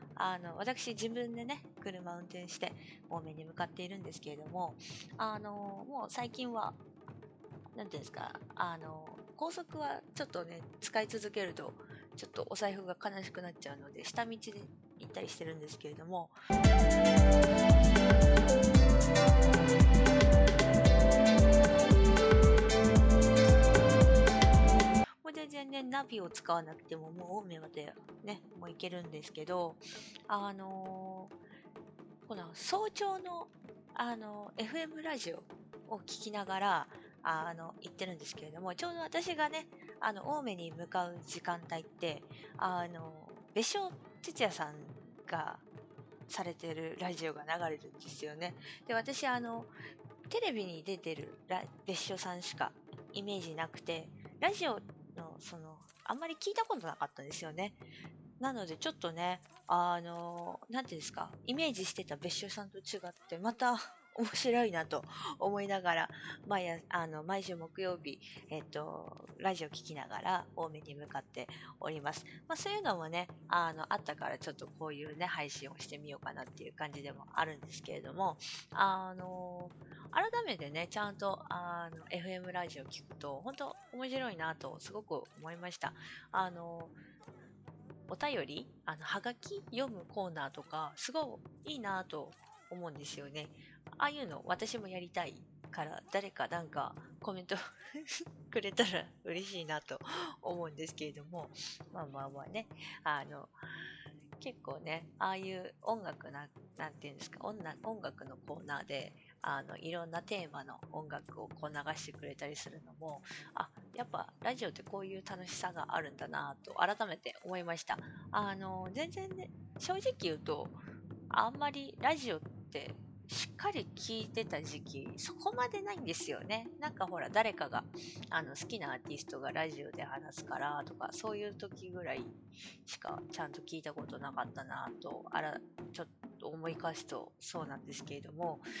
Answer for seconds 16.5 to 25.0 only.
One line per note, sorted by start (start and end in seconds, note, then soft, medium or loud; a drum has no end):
16.50 16.62 A2 medium
16.50 16.62 E3 medium
16.50 16.66 A3 medium
16.50 16.60 C4 medium
16.50 16.62 D4 medium
16.50 16.60 G4 medium
16.50 16.65 A4 medium
16.50 16.66 C5 medium
16.50 16.66 D5 medium
16.50 16.66 E5 medium
16.50 16.66 F#5 medium
16.50 16.63 G5 loud
16.50 16.66 G5 medium
16.50 high conga medium
16.50 shaker soft
16.64 16.96 G3 medium
16.64 18.73 G3 medium
16.64 18.73 B3 medium
16.64 16.96 D4 medium
16.64 18.73 E4 medium
16.64 18.73 A4 medium
16.64 16.96 A4 medium
16.64 16.97 B4 medium
16.64 16.74 E5 loud
16.64 16.97 E5 medium
16.64 kick loud
16.64 low conga medium
16.64 shaker medium
16.73 16.81 G5 medium
16.78 17.19 E5 loud
16.78 high conga medium
16.78 shaker soft
16.91 shaker medium
17.05 17.78 G3 medium
17.05 17.78 D4 medium
17.05 17.78 A4 medium
17.05 17.79 B4 medium
17.05 17.79 G5 medium
17.05 shaker soft
17.17 17.54 D5 loud
17.17 kick medium
17.17 shaker medium
17.32 shaker medium
17.43 cross-stick medium
17.43 low conga medium
17.43 shaker loud
17.52 17.99 E5 loud
17.58 shaker medium
17.70 kick loud
17.70 low conga medium
17.70 shaker medium
17.83 high conga medium
17.83 shaker medium
17.95 18.60 G3 medium
17.95 18.60 D4 medium
17.95 18.60 A4 medium
17.95 18.60 B4 medium
17.95 18.51 D5 loud
17.95 18.61 G5 medium
17.95 cross-stick medium
17.95 shaker medium
18.10 kick medium
18.10 cross-stick medium
18.10 high conga medium
18.22 kick medium
18.22 low conga medium
18.22 shaker medium
18.36 cross-stick loud
18.36 high conga medium
18.36 shaker medium
18.49 19.01 C5 medium
18.49 shaker loud
18.63 high conga medium
18.63 shaker soft
18.74 19.07 C3 medium
18.74 20.83 E3 medium
18.74 19.07 C4 medium
18.74 22.65 C4 medium
18.74 20.83 D4 medium
18.74 20.83 B4 medium
18.74 19.07 B4 medium
18.74 19.07 D5 medium
18.74 19.07 E5 medium
18.74 kick loud
18.74 low conga medium
18.74 shaker medium
18.89 high conga medium
18.89 shaker soft
19.01 shaker medium
19.15 19.88 C3 medium
19.15 19.89 C4 medium
19.15 19.89 B4 medium
19.15 19.89 D5 medium
19.15 19.89 G5 medium
19.15 shaker soft
19.27 kick medium
19.27 shaker medium
19.42 shaker medium
19.53 cross-stick medium
19.53 low conga medium
19.53 shaker medium
19.68 shaker medium
19.80 kick loud
19.80 low conga medium
19.80 shaker medium
19.94 high conga medium
19.94 shaker medium
20.06 20.70 C3 medium
20.06 20.71 C4 medium
20.06 20.71 B4 medium
20.06 20.71 D5 medium
20.06 20.62 D5 loud
20.06 20.71 G5 medium
20.06 cross-stick medium
20.06 shaker medium
20.21 kick medium
20.21 cross-stick medium
20.21 snare medium
20.21 high conga medium
20.21 shaker soft
20.32 kick medium
20.32 low conga medium
20.32 shaker medium
20.47 cross-stick loud
20.47 snare medium
20.47 high conga medium
20.47 shaker medium
20.59 20.86 E5 medium
20.59 cross-stick loud
20.59 snare medium
20.59 shaker medium
20.74 high conga medium
20.74 shaker soft
20.85 21.17 A3 medium
20.85 22.67 A3 medium
20.85 25.02 D4 medium
20.85 22.67 G4 medium
20.85 21.17 G4 medium
20.85 22.68 A4 medium
20.85 21.18 B4 medium
20.85 21.18 C5 medium
20.85 21.18 D5 medium
20.85 21.41 E5 loud
20.85 kick loud
20.85 low conga medium
20.85 shaker medium
21.00 high conga medium
21.00 shaker soft
21.11 shaker medium
21.26 21.99 A3 medium
21.26 21.99 G4 medium
21.26 22.00 B4 medium
21.26 22.00 C5 medium
21.26 22.00 D5 medium
21.26 shaker soft
21.38 21.93 D5 medium
21.38 kick medium
21.38 shaker medium
21.53 shaker medium
21.64 cross-stick medium
21.64 low conga medium
21.64 shaker loud
21.79 shaker medium
21.91 22.17 G4 medium
21.91 kick loud
21.91 low conga medium
21.91 shaker medium
22.05 high conga medium
22.05 shaker medium
22.16 22.68 A3 medium
22.16 22.70 G4 medium
22.16 22.66 A4 loud
22.16 22.70 B4 medium
22.16 22.69 C5 medium
22.16 22.69 D5 medium
22.16 cross-stick medium
22.16 shaker medium
22.31 kick medium
22.31 cross-stick medium
22.31 high conga medium
22.43 kick medium
22.43 low conga medium
22.43 shaker medium
22.58 cross-stick loud
22.58 high conga medium
22.58 shaker medium
22.69 25.04 A2 medium
22.69 25.04 G3 medium
22.69 23.22 A3 medium
22.69 25.04 E4 medium
22.69 23.22 A4 medium
22.69 22.95 A4 medium
22.69 25.04 C5 medium
22.69 23.22 C5 medium
22.69 23.22 D5 medium
22.69 23.23 E5 medium
22.69 23.23 G5 medium
22.69 shaker medium
22.84 high conga medium
22.84 shaker soft
22.96 24.30 C5 loud
22.96 kick loud
22.96 low conga medium
22.96 shaker medium
23.10 high conga medium
23.10 shaker soft
23.22 shaker medium
23.36 24.10 A3 medium
23.36 24.10 A4 medium
23.36 24.10 C5 medium
23.36 24.10 D5 medium
23.36 24.10 E5 medium
23.36 23.43 F#5 medium
23.36 shaker soft
23.44 24.14 G5 medium
23.49 kick medium
23.49 shaker medium
23.63 shaker medium
23.74 cross-stick medium
23.74 low conga medium
23.74 shaker loud
23.89 shaker medium
24.01 kick loud
24.01 low conga medium
24.01 shaker medium
24.15 high conga medium
24.15 shaker medium
24.27 24.91 A3 medium
24.27 24.91 A4 medium
24.27 24.92 C5 medium
24.27 24.92 D5 medium
24.27 24.92 E5 medium
24.27 24.81 G5 loud
24.27 24.92 G5 medium
24.27 cross-stick loud
24.27 shaker medium
24.42 kick medium
24.42 snare medium
24.42 high conga medium
24.53 kick medium
24.53 low conga medium
24.53 shaker medium
24.68 high conga medium
24.68 shaker medium
24.80 25.04 G5 loud
24.80 cross-stick medium
24.80 snare medium
24.80 shaker loud
24.95 high conga medium
24.95 shaker soft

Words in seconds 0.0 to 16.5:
あの、私自分でね、車運転して青梅に向かっているんですけれども、あの、もう最近は、なんていうんですか、あの、高速はちょっとね、使い続けると、ちょっとお財布が悲しくなっちゃうので、下道で行ったりしてるんですけれども、